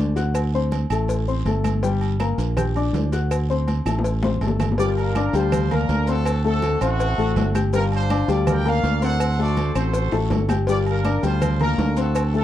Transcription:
Already playing: fingered electric bass D2, upright piano D6
0.16 upright piano F#4 F#5 F#6, cowbell, low agogo, short guiro, maracas
0.35 cowbell, high conga, low agogo, long guiro, claves, maracas
0.54 upright piano C4 C5 C6, high conga, maracas
0.72 cowbell, high conga, low agogo, short guiro, maracas
0.90 fingered electric bass A1, upright piano A3 A4 A5, low agogo, short guiro, claves, maracas
1.08 cowbell, high conga, long guiro, maracas
1.28 upright piano C4 C5 C6, high conga, maracas
1.45 fingered electric bass G1, upright piano A3 A4 A5, cowbell, high conga, low agogo, short guiro, maracas
1.64 cowbell, high conga, low agogo, short guiro, claves, maracas
1.83 upright piano G3 G4 G5, cowbell, long guiro, maracas
2.01 high conga, low agogo, maracas
2.20 upright piano A#3 A#4 A#5, cowbell, high conga, low agogo, short guiro, claves, maracas
2.38 fingered electric bass A#1, cowbell, short guiro, maracas
2.57 upright piano G4 G5 G6, cowbell, high conga, low conga, low agogo, long guiro, claves, maracas
2.76 upright piano D4 D5 D6, high conga, low agogo, maracas
2.93 fingered electric bass D2, cowbell, high conga, low timbale, short guiro, maracas
3.12 upright piano F#4 F#5 F#6, cowbell, high conga, low agogo, short guiro, maracas
3.31 cowbell, high conga, low agogo, long guiro, claves, maracas
3.50 upright piano C4 C5 C6, high conga, maracas
3.68 cowbell, high conga, low agogo, short guiro, maracas
3.85 fingered electric bass A1, upright piano A3 A4 A5, high bongo, low agogo, short guiro, claves, maracas
3.99 high bongo
4.04 cowbell, high conga, long guiro, maracas
4.23 upright piano C4 C5 C6, low bongo, high conga, maracas
4.36 high conga
4.41 fingered electric bass G1, upright piano A3 A4 A5, cowbell, low agogo, short guiro, maracas
4.47 low bongo, low conga
4.60 cowbell, low bongo, low conga, low agogo, short guiro, claves, maracas
4.72 low bongo
4.78 upright piano G3 G4 G5, horn section F4 A#4 D5, cowbell, high conga, long guiro, maracas
4.98 horn section D4 F4 A#4, high conga, low agogo, maracas
5.15 upright piano D4 D5 D6, cowbell, high conga, low agogo, short guiro, claves, maracas
5.33 fingered electric bass D2, upright piano G3 G4 G5, horn section F4 C5, cowbell, short guiro, maracas
5.52 cowbell, high conga, low conga, low agogo, long guiro, claves, maracas
5.71 upright piano A#3 A#4 A#5, horn section D4 F4 A#4, high conga, low conga, low agogo, maracas
5.89 fingered electric bass D2, cowbell, high conga, short guiro, maracas
6.07 upright piano C4 C5 C6, horn section C4 F#4 A4, cowbell, high conga, low agogo, short guiro, maracas
6.25 cowbell, high conga, low agogo, long guiro, claves, maracas
6.44 upright piano A3 A4 A5, horn section C4 F#4 A4, high conga, maracas
6.62 cowbell, high conga, low agogo, short guiro, maracas
6.81 fingered electric bass A1, horn section A3 C4 F#4, upright piano C4 C5 C6, low agogo, short guiro, claves, maracas
6.99 cowbell, high conga, long guiro, maracas
7.18 fingered electric bass A1, upright piano A3 A4 A5, high conga, maracas
7.36 fingered electric bass G1, cowbell, high conga, low timbale, low agogo, short guiro, maracas
7.54 upright piano G4 G5 G6, cowbell, high conga, low agogo, short guiro, claves, maracas
7.73 upright piano G3 G4 G5, horn section D4 F4 A#4, cowbell, long guiro, maracas
7.92 horn section F4 C5, high conga, low agogo, maracas
8.10 upright piano D4 D5 D6, cowbell, high conga, low agogo, short guiro, claves, maracas
8.28 fingered electric bass D2, upright piano G3 G4 G5, horn section D5, cowbell, short guiro, maracas
8.47 horn section A#4 D5 G5, cowbell, high conga, low conga, low agogo, long guiro, claves, maracas
8.65 upright piano A#3 A#4 A#5, horn section A#4 D5 F5, high conga, low agogo, maracas
8.83 fingered electric bass D2, cowbell, high conga, short guiro, maracas
9.02 upright piano C4 C5 C6, horn section A4 C5 F#5, cowbell, high conga, low agogo, short guiro, maracas
9.20 cowbell, high conga, low agogo, long guiro, claves, maracas
9.39 upright piano A3 A4 A5, horn section F#4 A4 D5, high conga, maracas
9.57 cowbell, high conga, low agogo, short guiro, maracas
9.75 fingered electric bass A1, upright piano C4 C5 C6, horn section F#4 A4 C5, high conga, low agogo, short guiro, claves, maracas
9.94 cowbell, high conga, long guiro, maracas
10.12 fingered electric bass A1, upright piano A3 A4 A5, high bongo, high conga, maracas
10.30 fingered electric bass G1, cowbell, high bongo, high conga, low timbale, low agogo, short guiro, maracas
10.49 upright piano G4 G5 G6, cowbell, low bongo, high conga, low agogo, short guiro, claves, maracas
10.67 upright piano G3 G4 G5, horn section F4 A#4 D5, cowbell, high conga, long guiro, maracas
10.86 horn section D4 F4 A#4, high conga, low agogo, maracas
11.04 upright piano D4 D5 D6, cowbell, high conga, low agogo, short guiro, claves, maracas
11.22 fingered electric bass D2, upright piano G3 G4 G5, horn section F4 C5, cowbell, high conga, short guiro, maracas
11.42 cowbell, high conga, low conga, low agogo, long guiro, claves, maracas
11.60 upright piano A#3 A#4 A#5, horn section D4 F4 A#4, high conga, low conga, low agogo, maracas
11.78 fingered electric bass D2, cowbell, high conga, low timbale, short guiro, maracas
11.96 upright piano C4 C5 C6, horn section C4 F#4 A4, cowbell, high conga, low agogo, short guiro, maracas
12.15 cowbell, low agogo, long guiro, claves, maracas
12.34 upright piano A3 A4 A5, horn section C4 F#4 A4, high conga, maracas

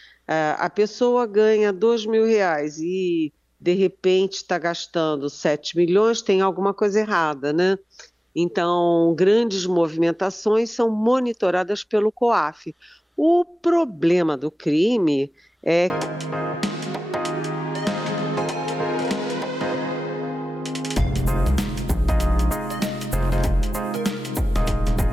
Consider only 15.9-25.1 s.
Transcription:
Already playing: analog synth pad D#3 C4 F4 G#4, riser
15.90 clav D#4 F4 G#4 C5
16.01 kick, closed hi-hat
16.20 closed hi-hat
16.32 clav D#4 F4 G#4 C5
16.63 snare, closed hi-hat
16.82 closed hi-hat
16.94 kick
17.14 clav D#4 F4 G#4 D#5, kick
17.25 closed hi-hat
17.44 closed hi-hat
17.75 digital synth lead D#5, closed hi-hat
17.87 clav D#4 F4 G#4 C5, snare, closed hi-hat
18.06 closed hi-hat
18.18 snare
18.37 clav D#4 F4 G#4 C5, digital synth lead G#5, closed hi-hat
18.49 digital synth lead G#5, kick, closed hi-hat
18.68 closed hi-hat
18.80 clav D#4 F4 G#4 C5
18.99 closed hi-hat
19.02 closed hi-hat
19.05 closed hi-hat
19.08 snare, closed hi-hat
19.11 closed hi-hat
19.30 closed hi-hat
19.42 kick
19.61 clav D#4 F4 G#4 D#5, snare
20.65 closed hi-hat
20.75 closed hi-hat
20.85 closed hi-hat
20.90 closed hi-hat
20.96 analog synth bass F1, analog synth pad C3 G#3 D#4 F4, digital synth lead F5, kick, closed hi-hat, impact, shaker
21.16 closed hi-hat, shaker
21.27 clav D#4 F4 G#4 C5, shaker
21.46 analog synth bass C2, closed hi-hat, shaker
21.58 snare, closed hi-hat, shaker
21.77 closed hi-hat, shaker
21.89 analog synth bass A#1, kick, shaker
22.08 clav D#4 F4 G#4 D#5, kick, closed hi-hat, shaker
22.20 closed hi-hat, shaker
22.39 closed hi-hat, shaker
22.51 clav D#4 F4 G#4 D#5, shaker
22.70 digital synth lead D#5, closed hi-hat, shaker
22.82 snare, closed hi-hat, shaker
23.01 closed hi-hat, shaker
23.13 analog synth bass F1, clav D#4 F4 G#4 C5, snare, shaker
23.23 snare
23.32 clav D#4 F4 G#4 C5, snare, closed hi-hat, shaker
23.38 snare
23.44 kick, closed hi-hat, shaker
23.63 closed hi-hat, shaker
23.74 clav D#4 F4 G#4 C5, shaker
23.94 digital synth lead A#4, closed hi-hat, shaker
24.05 digital synth lead A#4, snare, closed hi-hat, shaker
24.25 closed hi-hat, shaker
24.36 kick, shaker
24.55 analog synth bass D#1, clav D#4 F4 G#4 D#5, snare, closed hi-hat, shaker
24.67 kick, closed hi-hat, shaker
24.86 analog synth bass D#1, snare, closed hi-hat, shaker
24.98 clav D#4 F4 G#4 D#5, kick, shaker

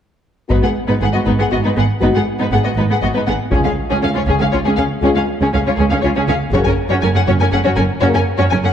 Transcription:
0.48 double bass section G#1, cello section G#2, french horn section B3 F#4, viola section B3, violin section D#4 B4, taiko
0.63 cello section G#2, viola section B3, violin section G#4 F#5
0.88 cello section G#2, viola section B3, violin section D#4 B4
1.01 double bass section G#1, cello section G#2, viola section B3, violin section G#4 F#5
1.12 cello section G#2, viola section B3, violin section F#4 D#5
1.25 double bass section G#1, cello section G#2, viola section B3, violin section D#4 B4, taiko
1.39 cello section G#2, viola section B3, violin section G#4 F#5
1.51 double bass section G#1, cello section G#2, viola section B3, violin section F#4 D#5
1.63 cello section G#2, viola section B3, violin section D#4 B4
1.77 double bass section G#1, cello section G#2, viola section B3, violin section G#4 F#5
2.01 double bass section G#1, cello section G#2, french horn section B3 F#4, viola section B3, violin section D#4 B4
2.15 cello section G#2, viola section B3, violin section G#4 F#5
2.40 cello section G#2, viola section B3, violin section D#4 B4
2.51 double bass section G#1, cello section G#2, viola section B3, violin section G#4 F#5
2.63 cello section G#2, viola section B3, violin section F#4 D#5
2.76 double bass section G#1, cello section G#2, viola section B3, violin section D#4 B4
2.90 cello section G#2, viola section B3, violin section G#4 F#5
3.01 double bass section G#1, cello section G#2, viola section B3, violin section F#4 D#5
3.14 cello section G#2, viola section B3, violin section D#4 B4
3.26 double bass section G#1, cello section G#2, viola section B3, violin section G#4 F#5
3.51 double bass section C#2, cello section C#2, french horn section G#3 F4, viola section C#4, violin section C#4 G#4, taiko
3.64 cello section C#2, viola section C#4, violin section G#4 F5
3.90 cello section C#2, violin section C#4 G#4, viola section C#4
4.02 double bass section C#2, cello section C#2, viola section C#4, violin section G#4 F5
4.15 cello section C#2, viola section C#4, violin section F4 C#5
4.27 double bass section C#2, cello section C#2, viola section C#4, violin section C#4 G#4, taiko
4.40 cello section C#2, viola section C#4, violin section G#4 F5
4.51 double bass section C#2, cello section C#2, viola section C#4, violin section F4 C#5
4.64 cello section C#2, violin section C#4 G#4, viola section C#4
4.77 double bass section C#2, cello section C#2, viola section C#4, violin section G#4 F5
5.01 double bass section C#2, cello section C#2, french horn section G#3 F4, violin section C#4 G#4, viola section C#4
5.15 cello section C#2, viola section C#4, violin section G#4 F5
5.41 cello section C#2, viola section C#4, violin section C#4 G#4
5.53 cello section C#2, double bass section C#2, viola section C#4, violin section G#4 F5
5.66 cello section C#2, viola section C#4, violin section F4 C#5
5.76 double bass section C#2, cello section C#2, viola section C#4, violin section C#4 G#4
5.90 cello section C#2, viola section C#4, violin section G#4 F5
6.01 cello section C#2, double bass section C#2, viola section C#4, violin section F4 C#5
6.16 cello section C#2, violin section C#4 G#4, viola section C#4
6.28 double bass section C#2, cello section C#2, viola section C#4, violin section G#4 F5
6.52 double bass section F#1, cello section F#2, french horn section A#3 G#4, viola section C#4, violin section F#4 C#5, taiko
6.64 cello section F#2, viola section C#4, violin section A#4 G#5
6.89 cello section F#2, viola section C#4, violin section F#4 C#5
7.01 double bass section F#1, cello section F#2, viola section C#4, violin section A#4 G#5
7.15 cello section F#2, viola section C#4, violin section G#4 F#5
7.27 double bass section F#1, cello section F#2, viola section C#4, violin section F#4 C#5
7.40 cello section F#2, viola section C#4, violin section A#4 G#5
7.52 double bass section F#1, cello section F#2, viola section C#4, violin section G#4 F#5
7.64 cello section F#2, viola section C#4, violin section F#4 C#5
7.75 double bass section F#1, cello section F#2, viola section C#4, violin section A#4 G#5
8.00 double bass section F#1, cello section F#2, french horn section A#3, viola section C#4, violin section F#4 C#5
8.04 french horn section G#4
8.14 cello section F#2, viola section C#4, violin section A#4 G#5
8.38 cello section F#2, viola section C#4, violin section F#4 C#5
8.49 double bass section F#1, cello section F#2, violin section A#4 G#5
8.53 viola section C#4
8.63 cello section F#2, viola section C#4, violin section G#4 F#5

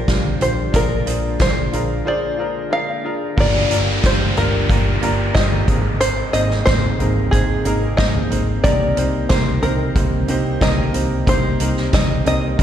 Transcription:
Already playing: grand piano A#2 D4 F4 G4 A#4 C5, analog synth pad D3 G3 A#3 F4, five-string banjo A#4
0.07 picked electric bass A#1, grand piano D4 F4 G4 C5, kick, snare, closed hi-hat
0.25 floor tom
0.40 picked electric bass A#1, grand piano D4 F4 G4 C5, five-string banjo C5, closed hi-hat
0.73 picked electric bass A#1, grand piano A#2 D4 F4 G#4 A#4, analog synth pad G#3, five-string banjo A#4, kick, closed hi-hat
1.05 picked electric bass A#1, grand piano D4 F4 G#4 C5, closed hi-hat
1.39 picked electric bass A#1, grand piano D4 F4 G#4 C5, five-string banjo C5, kick, snare, closed hi-hat
1.72 picked electric bass A#1, grand piano D4 F4 G#4 A#4, closed hi-hat
2.05 grand piano D4 F4 G#4 C5, five-string banjo D5
2.38 grand piano D4 F4 G#4 A#4
2.70 grand piano D4 F4 G#4 A#4, five-string banjo F5
3.03 grand piano D4 F4 G#4 A#4
3.37 picked electric bass G1, grand piano G2 A#3 D4 F4 G4 A#4, analog synth pad D3 G3 A#3 F4, five-string banjo D5, kick, crash, downlifter
3.69 picked electric bass G1, grand piano A#3 D4 F4 G4 A#4, closed hi-hat
4.02 picked electric bass G1, grand piano A#3 D4 F4 G4 C5, five-string banjo C5, kick, snare, closed hi-hat
4.35 picked electric bass G1, grand piano A#3 D4 F4 G4 A#4, five-string banjo A#4, closed hi-hat, floor tom
4.69 picked electric bass G1, grand piano A#3 D4 F4 G4 A#4, kick, closed hi-hat
5.01 picked electric bass G1, grand piano A#3 D4 F4 G4 A#4, closed hi-hat
5.34 picked electric bass G1, grand piano D3 A#3 F4 G4 C5, five-string banjo D#5, kick, snare, closed hi-hat
5.52 floor tom
5.68 picked electric bass G#1, grand piano G#2 A#3 C4 D#4 G#4 A#4, analog synth pad C3 G#3 A#3 D#4, kick, closed hi-hat
6.00 five-string banjo C5, closed hi-hat
6.33 picked electric bass G#1, grand piano A#3 C4 D#4 G#4 C5, five-string banjo D#5, closed hi-hat
6.50 snare
6.66 picked electric bass G#1, grand piano A#3 C4 D#4 G#4 C5, five-string banjo C5, kick, snare, closed hi-hat
6.99 picked electric bass G#1, grand piano A#3 C4 D#4 G#4 A#4, closed hi-hat, floor tom
7.31 picked electric bass G#1, grand piano A#3 C4 D#4 G#4 C5, five-string banjo G#4, kick, closed hi-hat
7.65 picked electric bass G#1, grand piano A#3 C4 D#4 G#4 A#4, closed hi-hat
7.97 picked electric bass G#1, grand piano A#3 C4 D#4 G#4 C5, five-string banjo D#5, kick, snare, closed hi-hat
8.15 floor tom
8.30 picked electric bass G#1, grand piano A#3 C4 D#4 G#4 C5, closed hi-hat
8.64 picked electric bass C2, grand piano C3 A#3 C4 D#4 G4 A#4, analog synth pad G3, five-string banjo D5, kick, closed hi-hat
8.96 picked electric bass C2, grand piano A#3 C4 D#4 G4 C5, closed hi-hat
9.29 picked electric bass C2, grand piano A#3 C4 D#4 G4 A#4, five-string banjo C5, kick, snare, closed hi-hat
9.62 picked electric bass C2, grand piano A#3 C4 D#4 G4 C5, five-string banjo A#4, closed hi-hat, floor tom
9.95 picked electric bass C2, grand piano A#3 C4 D#4 G4 C5, kick, closed hi-hat
10.28 picked electric bass C2, grand piano A#3 C4 D#4 G4 C5, closed hi-hat
10.61 picked electric bass C2, grand piano A#3 C4 D#4 G4 A#4, five-string banjo D#5, kick, snare, closed hi-hat
10.78 floor tom
10.93 picked electric bass C2, grand piano A#3 C4 D#4 G4 C5, closed hi-hat
11.26 picked electric bass C2, grand piano C3 A#3 C4 D#4 G4 C5, analog synth pad C4, five-string banjo C5, kick, closed hi-hat
11.60 picked electric bass C2, grand piano A#3 C4 D#4 G4 A#4, closed hi-hat
11.77 snare
11.92 picked electric bass C2, grand piano A#3 C4 D#4 G4 C5, five-string banjo D#5, kick, snare, closed hi-hat
12.25 picked electric bass C2, grand piano A#3 C4 D#4 G4 A#4, five-string banjo D#5, closed hi-hat
12.57 picked electric bass C2, grand piano A#3 C4 D#4 G4

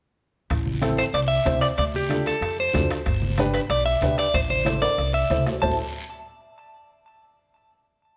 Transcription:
0.50 upright bass A1, bombo low, bombo rim, high timbale, long guiro
0.66 high conga
0.82 upright piano C4 E4 A4, bombo rim, high conga, high timbale, short guiro
0.97 clean electric guitar C5, bombo rim, high timbale, short guiro
1.14 upright bass C2, clean electric guitar D5, bombo rim, high timbale, long guiro
1.28 clean electric guitar E5
1.45 upright bass C2, upright piano C4 E4 C5, bombo low, bombo rim, high conga, high timbale, short guiro
1.61 clean electric guitar D5, bombo rim, high timbale, short guiro
1.78 upright bass D2, clean electric guitar D5, bombo low, bombo rim, high timbale, long guiro
1.94 clean electric guitar G4, high conga
2.09 upright piano D4 F4 A4, bombo rim, high conga, high timbale, short guiro
2.26 clean electric guitar A4, bombo rim, high timbale, short guiro
2.41 upright bass F2, bombo rim, high timbale, long guiro
2.60 clean electric guitar C5
2.73 upright bass F2, upright piano D4 F4 A4, bombo low, bombo rim, high conga, high timbale, low timbale, short guiro
2.90 bombo rim, high timbale, short guiro
3.06 upright bass G1, bombo low, bombo rim, high timbale, long guiro
3.22 high conga
3.38 upright piano D4 G4 B4, bombo rim, high conga, high timbale, short guiro
3.54 clean electric guitar B4, bombo rim, high timbale, short guiro
3.70 upright bass B1, clean electric guitar D5, bombo rim, high timbale, long guiro
3.86 clean electric guitar E5
4.02 upright bass B1, upright piano D4 G4 B4, bombo low, bombo rim, high conga, high timbale, short guiro
4.18 clean electric guitar D5, bombo rim, high timbale, short guiro
4.34 upright bass A1, clean electric guitar C5, bombo low, bombo rim, high timbale, long guiro
4.50 clean electric guitar C5, high conga
4.65 upright piano E4 A4 C5, bombo rim, high conga, high timbale, short guiro
4.82 clean electric guitar D5, bombo rim, high timbale, short guiro
4.98 upright bass C2, bombo rim, long guiro
5.14 clean electric guitar E5
5.30 upright bass C2, upright piano E4 A4 C5, bombo low, bombo rim, high conga, short guiro
5.46 bombo rim, low timbale, short guiro
5.62 upright bass A1, upright piano E4 A4 C5, clean electric guitar A5, bombo low, low conga, low timbale, long guiro

